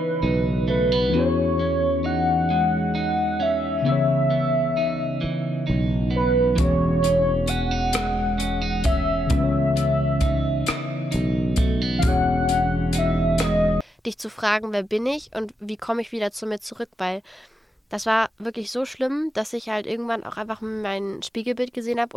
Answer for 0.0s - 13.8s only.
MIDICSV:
0, 0, Header, 1, 7, 480
1, 0, Start_track
1, 0, Key_signature, 4, "minor"
1, 0, Tempo, 909091
1, 597, Time_signature, 6, 3, 24, 8
1, 7290, End_track
2, 0, Start_track
2, 0, Title_t, "Soft synth lead"
2, 0, Program_c, 0, 80
2, 0, Note_on_c, 0, 71, 83
2, 337, Note_off_c, 0, 71, 0
2, 367, Note_on_c, 0, 71, 83
2, 607, Note_on_c, 0, 73, 88
2, 614, Note_off_c, 0, 71, 0
2, 1085, Note_on_c, 0, 78, 90
2, 1093, Note_off_c, 0, 73, 0
2, 1807, Note_on_c, 0, 76, 87
2, 1815, Note_off_c, 0, 78, 0
2, 2042, Note_off_c, 0, 76, 0
2, 2050, Note_on_c, 0, 76, 90
2, 2982, Note_off_c, 0, 76, 0
2, 3252, Note_on_c, 0, 71, 86
2, 3468, Note_off_c, 0, 71, 0
2, 3482, Note_on_c, 0, 73, 104
2, 3955, Note_on_c, 0, 78, 85
2, 3963, Note_off_c, 0, 73, 0
2, 4671, Note_off_c, 0, 78, 0
2, 4675, Note_on_c, 0, 76, 99
2, 4899, Note_off_c, 0, 76, 0
2, 4912, Note_on_c, 0, 76, 89
2, 5853, Note_off_c, 0, 76, 0
2, 6329, Note_on_c, 0, 77, 77
2, 6377, Note_on_c, 0, 78, 102
2, 6384, Note_off_c, 0, 77, 0
2, 6846, Note_off_c, 0, 78, 0
2, 6855, Note_on_c, 0, 76, 72
2, 7070, Note_off_c, 0, 76, 0
2, 7091, Note_on_c, 0, 75, 95
2, 7290, Note_off_c, 0, 75, 0
2, 7290, End_track
3, 0, Start_track
3, 0, Title_t, "Tine electric piano"
3, 0, Program_c, 1, 4
3, 0, Control_c, 1, 64, 127
3, 0, Note_on_c, 1, 49, 51
3, 0, Note_on_c, 1, 52, 42
3, 0, Note_on_c, 1, 59, 45
3, 0, Note_on_c, 1, 63, 48
3, 0, Note_on_c, 1, 73, 53
3, 566, Note_off_c, 1, 49, 0
3, 571, Note_off_c, 1, 52, 0
3, 573, Note_off_c, 1, 59, 0
3, 577, Note_on_c, 1, 52, 55
3, 578, Note_off_c, 1, 63, 0
3, 589, Note_on_c, 1, 59, 43
3, 592, Note_off_c, 1, 73, 0
3, 600, Note_on_c, 1, 61, 46
3, 603, Control_c, 1, 64, 0
3, 609, Note_on_c, 1, 66, 49
3, 620, Note_on_c, 1, 68, 47
3, 629, Note_on_c, 1, 73, 57
3, 701, Control_c, 1, 64, 127
3, 2006, Note_off_c, 1, 52, 0
3, 2011, Note_off_c, 1, 59, 0
3, 2017, Note_off_c, 1, 61, 0
3, 2019, Note_on_c, 1, 49, 49
3, 2021, Note_off_c, 1, 66, 0
3, 2027, Note_off_c, 1, 68, 0
3, 2032, Note_off_c, 1, 73, 0
3, 2032, Note_on_c, 1, 59, 49
3, 2043, Control_c, 1, 64, 0
3, 2045, Note_on_c, 1, 61, 47
3, 2058, Note_on_c, 1, 52, 48
3, 2070, Note_on_c, 1, 73, 59
3, 2134, Control_c, 1, 64, 127
3, 3447, Note_off_c, 1, 49, 0
3, 3449, Note_off_c, 1, 52, 0
3, 3453, Note_off_c, 1, 59, 0
3, 3456, Note_on_c, 1, 52, 49
3, 3460, Note_off_c, 1, 61, 0
3, 3467, Note_on_c, 1, 59, 51
3, 3472, Note_off_c, 1, 73, 0
3, 3479, Note_on_c, 1, 61, 50
3, 3484, Control_c, 1, 64, 0
3, 3489, Note_on_c, 1, 66, 47
3, 3498, Note_on_c, 1, 68, 44
3, 3509, Note_on_c, 1, 73, 55
3, 3579, Control_c, 1, 64, 127
3, 4885, Note_off_c, 1, 52, 0
3, 4891, Note_off_c, 1, 59, 0
3, 4893, Note_on_c, 1, 49, 54
3, 4897, Note_off_c, 1, 61, 0
3, 4902, Note_off_c, 1, 66, 0
3, 4906, Note_off_c, 1, 68, 0
3, 4909, Note_on_c, 1, 59, 51
3, 4912, Note_off_c, 1, 73, 0
3, 4922, Note_on_c, 1, 61, 45
3, 4923, Control_c, 1, 64, 0
3, 4934, Note_on_c, 1, 52, 51
3, 4946, Note_on_c, 1, 71, 46
3, 4966, Note_off_c, 1, 71, 0
3, 4982, Note_on_c, 1, 73, 57
3, 5019, Control_c, 1, 64, 127
3, 6324, Note_off_c, 1, 49, 0
3, 6325, Note_off_c, 1, 52, 0
3, 6331, Note_off_c, 1, 59, 0
3, 6331, Note_on_c, 1, 52, 51
3, 6338, Note_off_c, 1, 61, 0
3, 6345, Note_on_c, 1, 59, 49
3, 6353, Note_on_c, 1, 61, 50
3, 6363, Note_on_c, 1, 66, 54
3, 6364, Control_c, 1, 64, 0
3, 6368, Note_off_c, 1, 73, 0
3, 6371, Note_on_c, 1, 68, 53
3, 6383, Note_on_c, 1, 73, 60
3, 6468, Control_c, 1, 64, 127
3, 7290, Note_off_c, 1, 52, 0
3, 7290, Note_off_c, 1, 59, 0
3, 7290, Note_off_c, 1, 61, 0
3, 7290, Note_off_c, 1, 66, 0
3, 7290, Note_off_c, 1, 68, 0
3, 7290, Note_off_c, 1, 73, 0
3, 7290, End_track
4, 0, Start_track
4, 0, Title_t, "Clean electric guitar"
4, 0, Program_c, 2, 27
4, 0, Note_on_c, 2, 49, 63
4, 0, Note_on_c, 2, 52, 57
4, 0, Note_on_c, 2, 59, 50
4, 0, Note_on_c, 2, 63, 49
4, 117, Note_off_c, 2, 63, 0
4, 119, Note_on_c, 2, 63, 47
4, 355, Note_off_c, 2, 59, 0
4, 357, Note_on_c, 2, 57, 49
4, 485, Note_off_c, 2, 57, 0
4, 485, Note_on_c, 2, 59, 44
4, 596, Note_off_c, 2, 49, 0
4, 600, Note_off_c, 2, 52, 0
4, 600, Note_on_c, 2, 52, 71
4, 649, Note_off_c, 2, 59, 0
4, 842, Note_on_c, 2, 61, 47
4, 857, Note_off_c, 2, 63, 0
4, 1079, Note_on_c, 2, 63, 54
4, 1322, Note_on_c, 2, 56, 52
4, 1554, Note_off_c, 2, 63, 0
4, 1556, Note_on_c, 2, 63, 54
4, 1793, Note_off_c, 2, 61, 0
4, 1795, Note_on_c, 2, 61, 59
4, 2037, Note_off_c, 2, 52, 0
4, 2039, Note_on_c, 2, 49, 67
4, 2270, Note_off_c, 2, 61, 0
4, 2272, Note_on_c, 2, 59, 47
4, 2515, Note_off_c, 2, 63, 0
4, 2518, Note_on_c, 2, 63, 51
4, 2749, Note_off_c, 2, 56, 0
4, 2751, Note_on_c, 2, 52, 49
4, 2990, Note_off_c, 2, 63, 0
4, 2992, Note_on_c, 2, 63, 51
4, 3222, Note_off_c, 2, 59, 0
4, 3224, Note_on_c, 2, 59, 54
4, 3461, Note_off_c, 2, 49, 0
4, 3464, Note_off_c, 2, 52, 0
4, 3464, Note_on_c, 2, 52, 67
4, 3709, Note_off_c, 2, 59, 0
4, 3711, Note_on_c, 2, 61, 42
4, 3727, Note_off_c, 2, 63, 0
4, 3948, Note_off_c, 2, 61, 0
4, 3948, Note_on_c, 2, 61, 57
4, 4071, Note_off_c, 2, 61, 0
4, 4071, Note_on_c, 2, 63, 53
4, 4192, Note_on_c, 2, 56, 58
4, 4423, Note_off_c, 2, 63, 0
4, 4425, Note_on_c, 2, 61, 49
4, 4548, Note_off_c, 2, 61, 0
4, 4548, Note_on_c, 2, 63, 44
4, 4669, Note_on_c, 2, 61, 54
4, 4907, Note_off_c, 2, 52, 0
4, 4909, Note_on_c, 2, 49, 65
4, 4960, Note_off_c, 2, 63, 0
4, 5151, Note_off_c, 2, 61, 0
4, 5153, Note_on_c, 2, 59, 47
4, 5396, Note_on_c, 2, 63, 57
4, 5633, Note_off_c, 2, 56, 0
4, 5636, Note_on_c, 2, 52, 58
4, 5866, Note_off_c, 2, 63, 0
4, 5868, Note_on_c, 2, 63, 55
4, 6111, Note_off_c, 2, 59, 0
4, 6113, Note_on_c, 2, 57, 59
4, 6238, Note_off_c, 2, 57, 0
4, 6238, Note_on_c, 2, 59, 43
4, 6347, Note_off_c, 2, 49, 0
4, 6349, Note_off_c, 2, 52, 0
4, 6349, Note_on_c, 2, 52, 69
4, 6405, Note_off_c, 2, 59, 0
4, 6598, Note_on_c, 2, 61, 46
4, 6614, Note_off_c, 2, 63, 0
4, 6836, Note_on_c, 2, 63, 59
4, 7079, Note_on_c, 2, 56, 49
4, 7290, Note_off_c, 2, 52, 0
4, 7290, Note_off_c, 2, 56, 0
4, 7290, Note_off_c, 2, 61, 0
4, 7290, Note_off_c, 2, 63, 0
4, 7290, End_track
5, 0, Start_track
5, 0, Title_t, "Fretless electric bass"
5, 0, Program_c, 3, 35
5, 121, Note_on_c, 3, 35, 69
5, 602, Note_off_c, 3, 35, 0
5, 602, Note_on_c, 3, 40, 96
5, 2048, Note_off_c, 3, 40, 0
5, 2048, Note_on_c, 3, 37, 83
5, 2741, Note_off_c, 3, 37, 0
5, 3007, Note_on_c, 3, 35, 68
5, 3461, Note_off_c, 3, 35, 0
5, 3480, Note_on_c, 3, 28, 95
5, 4897, Note_off_c, 3, 28, 0
5, 4919, Note_on_c, 3, 37, 94
5, 5617, Note_off_c, 3, 37, 0
5, 5883, Note_on_c, 3, 35, 76
5, 6339, Note_off_c, 3, 35, 0
5, 6357, Note_on_c, 3, 28, 104
5, 7290, Note_off_c, 3, 28, 0
5, 7290, End_track
6, 0, Start_track
6, 0, Title_t, "Muted fretless electric bass strokes"
6, 2767, Note_on_c, 9, 29, 44
6, 2820, Note_off_c, 9, 29, 0
6, 5645, Note_on_c, 9, 29, 39
6, 5698, Note_off_c, 9, 29, 0
6, 7290, End_track
7, 0, Start_track
7, 0, Title_t, "Drums"
7, 3474, Note_on_c, 9, 42, 53
7, 3477, Note_on_c, 9, 36, 91
7, 3527, Note_off_c, 9, 42, 0
7, 3529, Note_off_c, 9, 36, 0
7, 3717, Note_on_c, 9, 42, 39
7, 3769, Note_off_c, 9, 42, 0
7, 3947, Note_on_c, 9, 42, 47
7, 4000, Note_off_c, 9, 42, 0
7, 4187, Note_on_c, 9, 42, 61
7, 4198, Note_on_c, 9, 37, 102
7, 4240, Note_off_c, 9, 42, 0
7, 4250, Note_off_c, 9, 37, 0
7, 4434, Note_on_c, 9, 42, 43
7, 4487, Note_off_c, 9, 42, 0
7, 4666, Note_on_c, 9, 42, 44
7, 4674, Note_on_c, 9, 36, 78
7, 4719, Note_off_c, 9, 42, 0
7, 4727, Note_off_c, 9, 36, 0
7, 4909, Note_on_c, 9, 42, 53
7, 4914, Note_on_c, 9, 36, 100
7, 4962, Note_off_c, 9, 42, 0
7, 4967, Note_off_c, 9, 36, 0
7, 5157, Note_on_c, 9, 42, 40
7, 5210, Note_off_c, 9, 42, 0
7, 5389, Note_on_c, 9, 42, 46
7, 5393, Note_on_c, 9, 36, 70
7, 5442, Note_off_c, 9, 42, 0
7, 5446, Note_off_c, 9, 36, 0
7, 5631, Note_on_c, 9, 42, 58
7, 5641, Note_on_c, 9, 37, 94
7, 5684, Note_off_c, 9, 42, 0
7, 5694, Note_off_c, 9, 37, 0
7, 5871, Note_on_c, 9, 42, 39
7, 5923, Note_off_c, 9, 42, 0
7, 6104, Note_on_c, 9, 42, 45
7, 6112, Note_on_c, 9, 36, 75
7, 6157, Note_off_c, 9, 42, 0
7, 6165, Note_off_c, 9, 36, 0
7, 6348, Note_on_c, 9, 42, 58
7, 6353, Note_on_c, 9, 36, 92
7, 6401, Note_off_c, 9, 42, 0
7, 6406, Note_off_c, 9, 36, 0
7, 6593, Note_on_c, 9, 42, 44
7, 6646, Note_off_c, 9, 42, 0
7, 6825, Note_on_c, 9, 42, 48
7, 6878, Note_off_c, 9, 42, 0
7, 7066, Note_on_c, 9, 42, 54
7, 7076, Note_on_c, 9, 37, 87
7, 7118, Note_off_c, 9, 42, 0
7, 7129, Note_off_c, 9, 37, 0
7, 7290, End_track
0, 0, End_of_file